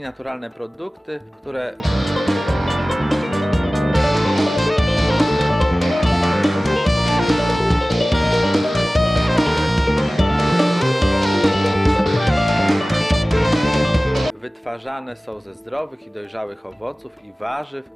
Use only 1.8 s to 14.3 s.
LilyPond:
<<
  \new Staff \with { instrumentName = "Clean electric guitar" } { \time 5/4 \key g \minor \tempo 4 = 144 d''16 c''16 d''16 c''16 d''16 bes'16 c''16 bes'16 d''16 ees''16 c''16 d''16 c''16 bes'16 d''16 ees''16 bes'16 d''16 ees''16 c''16 | c''16 d''16 a'16 c''16 a'16 d''16 c''16 a'16 d''16 c''16 a'16 c''16 d''16 a'16 c''16 d''16 c''16 a'16 c''16 ees''16 | d''16 f''16 d''16 c''16 d''16 bes'16 g'16 bes'16 d''16 bes'16 a'16 f'16 bes'16 d''16 bes'16 g'16 a'16 c''16 a'16 d''16 | d''16 ees''16 bes'16 d''16 bes'16 ees''16 d''16 bes'16 ees''16 d''16 bes'16 c''16 d''16 a'16 c''16 d''16 c''16 bes'16 c''16 ees''16 |
d''16 f''16 d''16 c''16 d''16 bes'16 g'16 bes'16 d''16 bes'16 a'16 f'16 bes'16 d''16 bes'16 g'16 a'16 c''16 a'16 d''16 | c''16 d''16 a'16 c''16 a'16 d''16 c''16 a'16 d''16 c''16 a'16 c''16 d''16 a'16 c''16 d''16 c''16 a'16 c''16 ees''16 | }
  \new Staff \with { instrumentName = "Trumpet" } { \time 5/4 \key g \minor r1 r4 | a'4 \tuplet 3/2 { r8. c''8 ees''16 } d''8. bes'16 a'4. r8 | a'4 r8 c''8 d''8. bes'16 a'4. r8 | bes'4 r8 d''8 ees''8. c''16 bes'4. r8 |
a'4. c''4 bes'8 a'4~ \tuplet 3/2 { a'8. r8 g''16 } | f''4 r8 d''8 d''8 c''32 bes'32 c''16 c''4. r8 | }
  \new Staff \with { instrumentName = "Clean electric guitar" } { \time 5/4 \key g \minor << { bes8 d'8 bes4 d'8 a'4 d'4 d'8~ | d'1~ d'4 | r1 r4 | r1 r4 |
r1 r4 | r1 r4 | } \\ { g,4. g4. d4 g,4 | r1 r4 | r1 r4 | r1 r4 |
r1 r4 | r1 r4 | } >> }
  \new Staff \with { instrumentName = "Overdriven electric guitar" } { \clef bass \time 5/4 \key g \minor <g, d g bes d'>1~ <g, d g bes d'>4 | r8 <d f a d'>8 <d f a d'>8 r4 <d f a d'>8 <d f a d'>8 r4 <d f a d'>8 | r8 <d f bes d'>8 <d f bes d'>8 r4 <d f bes d'>8 <d f bes d'>8 r4 <d f bes d'>8 | r8 <ees g bes ees'>8 <ees g bes ees'>8 r4 <ees g bes ees'>8 <ees g bes ees'>8 r4 <ees g bes ees'>8 |
r8 <d g bes d'>8 <d g bes d'>8 r4 <d g bes d'>8 <d g bes d'>8 r4 <d g bes d'>8 | r8 <d f a d'>8 <d f a d'>8 r4 <d f a d'>8 <d f a d'>8 r4 <d f a d'>8 | }
  \new Staff \with { instrumentName = "Fingered electric bass" } { \clef bass \time 5/4 \key g \minor g,,16 c,16 g,,16 r16 g,16 r16 f,,4~ f,,16 d,8 r16 g,8 f,8 d,8 | d,16 a,,8 g,8 r16 a,,16 r16 a,,4~ a,,16 d,16 d,16 a,,16 r16 f,8 r16 | bes,,16 f,8 g,8. d,16 r16 bes,,4 bes,,16 bes,,8 bes,,8 r16 bes,,16 r16 | ees,16 bes,,8 g,8 r16 bes,,16 r16 bes,,4~ bes,,16 ees,16 ees,16 bes,,16 r16 d,8 r16 |
g,16 d,8 f8. c16 r16 g,4 g,16 g,8 g,8 r16 g,16 r16 | d,16 a,,8 g,8 r16 a,,16 r16 a,,4~ a,,16 d,16 d,16 a,,16 r16 c,8 r16 | }
  \new DrumStaff \with { instrumentName = "Drums" } \drummode { \time 5/4 <hh bd>8 hh8 <hh sn>8 <hh bd>8 hh8 hh8 <hh sn>8 <hh sn>8 <hh bd>8 hh8 | <cymc bd>8 cymr8 <cymr sn>8 cymr8 <bd cymr>8 <bd cymr>8 <cymr sn>8 cymr8 <bd cymr>8 cymr8 | <bd cymr>8 cymr8 <cymr sn>8 cymr8 <bd cymr>8 <cymr sn>8 <cymr sn>8 cymr8 <bd cymr>8 cymr8 | <cymc bd>8 cymr8 <cymr sn>8 cymr8 <bd cymr>8 <bd cymr sn>8 <cymr sn>8 <cymr sn>8 <bd cymr>8 cymr8 |
<bd cymr>8 <cymr sn>8 <cymr sn>8 cymr8 <bd cymr>8 cymr8 <cymr sn>8 cymr8 \tuplet 3/2 { <bd sn>8 toml8 tomfh8 } | <cymc bd cymr>8 cymr8 <cymr sn>8 cymr8 <bd cymr sn>8 <bd cymr>8 <cymr sn>8 <cymr sn>8 <bd cymr sn>8 cymr8 | }
>>